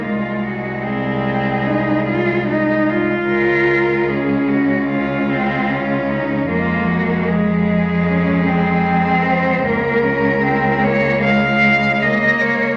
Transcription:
X:1
M:4/4
L:1/8
Q:1/4=75
K:Fphr
V:1 name="Cello"
F G A4- A z | B2 A G F3 E | F G A4- A c | [K:Bbdor] B3 d f2 e d |]
V:2 name="Cello"
A,2 C2 E F E F- | F2 D2 D C D2 | B,2 A,2 D C3 | [K:Bbdor] B, D C B, A, A, B,2 |]
V:3 name="Cello" clef=bass
A,8 | A,8 | A,8 | [K:Bbdor] A,8 |]
V:4 name="Cello" clef=bass
C,,8 | D,,8 | F,,8 | [K:Bbdor] D,,8 |]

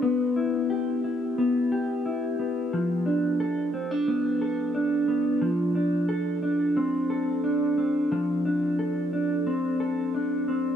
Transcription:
X:1
M:4/4
L:1/16
Q:1/4=89
K:Ddor
V:1 name="Clean electric guitar"
B,2 E2 G2 E2 B,2 G2 E2 B,2 | F,2 D2 A2 C D B,2 A2 D2 B,2 | F,2 D2 A2 D2 C2 A2 D2 C2 | F,2 D2 A2 D2 C2 A2 D2 C2 |]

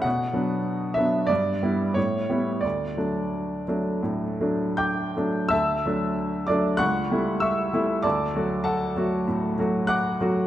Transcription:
X:1
M:4/4
L:1/8
Q:1/4=95
K:D
V:1 name="Grand piano"
f3 e d2 c2 | d6 [gd'g']2 | [eae']3 [dd'] [fc'f']2 [ec'e']2 | [dad']2 [Afa]3 z [fd'f']2 |]
V:2 name="Grand piano"
B,, [F,B,D]2 [F,B,D] G,, [G,B,E] A,, [G,B,E] | D,, [F,A,D]2 [F,A,D] A,, [F,A,D]2 [F,A,D] | D,, [F,A,D]2 [F,A,D] C,, [G,A,E]2 [G,A,E] | D,, [F,A,F]2 [F,A,F] A,, [F,A,F]2 [F,A,F] |]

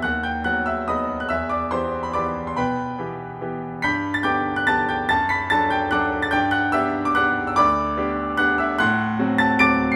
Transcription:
X:1
M:3/4
L:1/16
Q:1/4=144
K:Em
V:1 name="Grand piano"
[ff']2 [gg']2 [ff']2 [ee']2 [^db^d']3 f' | [ee']2 [dd']2 [cc']3 b [dbd']3 c' | [Bgb]8- [Bgb]2 z2 | [bg'b']3 a' [gd'g']3 f' [aa']2 [gg']2 |
[aa']2 [bb']2 [aa']2 [gg']2 [fd'f']3 a' | [gg']2 [ff']2 [ee']3 d' [fd'f']3 e' | [dbd']8 [ff']2 [ee']2 | [fc'f']6 [aa']2 [d'a'd'']3 c'' |]
V:2 name="Grand piano"
^D,,4 [F,B,F]4 [F,B,F]4 | E,,4 [E,B,G]4 [E,B,G]4 | B,,4 [E,B,G]4 [E,B,G]4 | G,,4 [D,B,G]4 [D,B,G]4 |
F,,4 [F,DA]4 [F,DA]4 | G,,4 [B,DG]4 [B,DG]4 | D,,4 [B,DG]4 [B,DG]4 | A,,4 [F,CF]4 [F,CF]4 |]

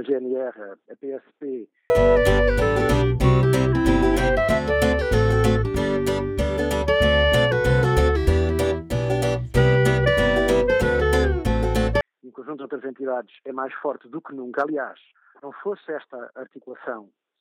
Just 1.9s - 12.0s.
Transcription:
X:1
M:4/4
L:1/8
Q:"Swing" 1/4=190
K:Dmix
V:1 name="Clarinet"
e d2 B A A G z | F G2 E3 c e | e d2 B A3 G- | G6 z d- |
d3 B2 A2 G- | G G2 z4 z | B3 d3 z c | B A3 z3 d |]
V:2 name="Steel-string acoustic guitar"
B B2 G D F D z | C E2 C3 G c | c A2 G F3 D- | D6 z A- |
A3 F2 F2 E- | E E2 z4 z | G3 B3 z A | F F3 z3 A |]
V:3 name="Steel-string acoustic guitar"
[D,G,B,DG] z [D,G,B,DG] z [D,G,B,DG] [B,DG] [D,G,B,DG] z | [C,G,CEG] z [C,G,CEG] z [C,G,CEG] [CEG] [C,G,CEG] z | [D,A,CFA] z [D,A,CFA] z [D,A,CFA] [CFA] [D,A,CFA] z | [G,B,DA] z [G,B,DA] z [G,B,DA] [B,DA] [G,B,DA] z |
[D,A,CFA] z [D,A,CFA] z [D,A,CFA] [CFA] [D,A,CFA] z | [E,B,DG] z [E,B,DG] z [E,B,DG] [B,DG] [E,B,DG] z | [C,G,B,EG] z [C,G,B,EG] z [C,G,B,EG] [B,EG] [C,G,B,EG] z | [D,A,CFA] z [D,A,CFA] z [D,A,CFA] [CFA] [D,A,CFA] z |]
V:4 name="Upright bass" clef=bass
G,,,2 G,,,2 A,,,2 B,,,2 | C,,4 G,,,4 | D,,4 A,,,4 | G,,,4 D,,4 |
D,,2 B,,,2 C,,2 D,,2 | E,,4 B,,,4 | C,,4 G,,,4 | D,,4 A,,,4 |]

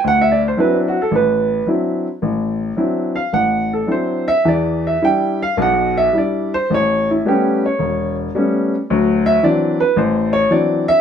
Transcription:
X:1
M:4/4
L:1/16
Q:"Swing" 1/4=109
K:Dmix
V:1 name="Upright piano"
f e d c B D F A B4 z4 | z6 =f2 ^f2 A2 c2 e2 | d2 e2 g2 =f2 ^f2 e2 d2 c2 | ^c2 E2 G2 c4 z6 |
z2 e2 d2 B2 c2 ^c2 d2 e2 |]
V:2 name="Upright piano"
D,,4 [F,CDE]2 z2 A,,,4 [F,CDE]2 z2 | A,,,4 [F,CDE]2 z2 A,,,4 [F,CDE]2 z2 | [E,,E,]4 [G,DE]2 z2 [B,,,B,,]4 [G,DE]2 z2 | A,,,4 [G,A,B,^C]2 z2 E,,,4 [G,A,B,C]2 z2 |
[D,,F,]4 [E,F,CD]2 z2 A,,,4 [E,F,CD]2 z2 |]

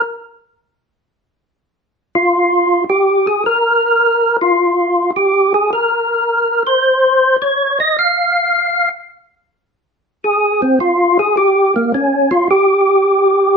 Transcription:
X:1
M:4/4
L:1/8
Q:"Swing" 1/4=106
K:Fm
V:1 name="Tonewheel organ"
z6 z F- | F2 G A B3 F- | F2 G A B3 c- | c2 d e f3 z |
z4 A C F A | G B, D F G4 |]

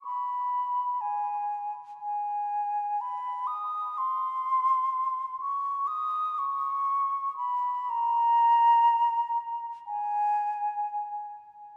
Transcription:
X:1
M:4/4
L:1/16
Q:1/4=61
K:G#m
V:1 name="Flute"
b4 g3 z g4 b2 d'2 | ^b6 c'2 d'2 c'4 =b2 | a6- a z g6 z2 |]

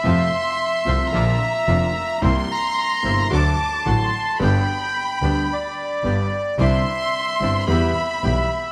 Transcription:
X:1
M:4/4
L:1/8
Q:1/4=110
K:C
V:1 name="Violin section"
c'4 _b4 | c'4 d'2 c'2 | b6- b z | c'4 b4 |]
V:2 name="Bandoneon"
e8 | c' _b3 a4 | g4 d4 | e4 e4 |]
V:3 name="Bandoneon"
[A,CF] z2 [A,CF] [_B,DF] z [B,DF] z | [_B,CE] z2 [B,CE] [A,D^F] z [A,DF] z | [B,DG] z2 [B,DG] z2 [B,DG] z | [CDE] z2 [CDE] [B,EG] z [B,EG] z |]
V:4 name="Grand piano" clef=bass
[F,,C,F,A,F] z2 [C,,C,F,A,F] [_B,,,_B,,D,F,_B,F] z [F,,,F,,D,F,B,F] z | [C,,C,G,_B,E] z2 [G,,,G,,C,G,B,E] [D,,D,^F,A,^F] z [A,,,A,,D,F,A,F] z | [G,,,G,,D,G,B,G] z2 [D,,D,G,B,G] z2 [G,,,G,,D,G,B,G] z | [C,,C,D,G,CE] z2 [G,,,G,,D,G,CE] [E,,E,G,B,G] z [B,,,B,,E,G,B,G] z |]
V:5 name="Double bass" clef=bass
F,, z2 C,, _B,,, z F,,, z | C,, z2 G,,, D,, z A,,, z | G,,, z2 D,, z2 G,,, z | C,, z2 G,,, E,, z B,,, z |]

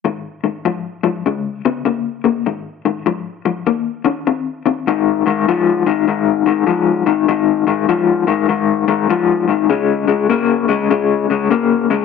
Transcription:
X:1
M:4/4
L:1/8
Q:"Swing" 1/4=100
K:Ab
V:1 name="Clean electric guitar" clef=bass
[A,,E,] [A,,E,] [A,,F,] [A,,F,] [D,A,] [D,_C] [D,B,] [D,B,] | [A,,E,] [A,,E,] [A,,F,] [A,,F,] [E,B,] [E,D] [E,C] [E,C] | [A,,E,] [A,,E,] [A,,F,] [A,,E,] [A,,E,] [A,,E,] [A,,F,] [A,,E,] | [A,,E,] [A,,E,] [A,,F,] [A,,E,] [A,,E,] [A,,E,] [A,,F,] [A,,E,] |
[D,A,] [D,A,] [D,B,] [D,A,] [D,A,] [D,A,] [D,B,] [D,A,] |]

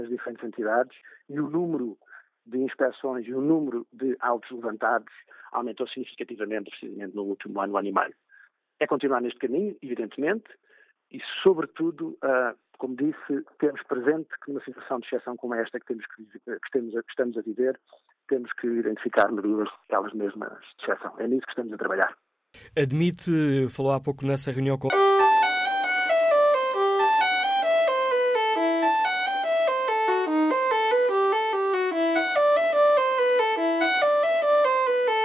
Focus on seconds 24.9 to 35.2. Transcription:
X:1
M:4/4
L:1/16
Q:1/4=71
K:G
V:1 name="Violin"
G a f g f e d c G a f g e c B A | [K:Em] E a f g e c A F ^D c A B G A G F | E f d e d c B A E f d e d c B A |]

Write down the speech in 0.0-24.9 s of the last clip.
as diferentes entidades e o número de inspeções e o número de autos levantados aumentou significativamente, precisamente no último ano, ano e meio. É continuar neste caminho, evidentemente, e, sobretudo, uh, como disse, temos presente que numa situação de exceção como esta que, temos que, que, temos, que estamos a viver, temos que identificar medidas elas mesmas de exceção. É nisso que estamos a trabalhar. Admite, falou há pouco nessa reunião com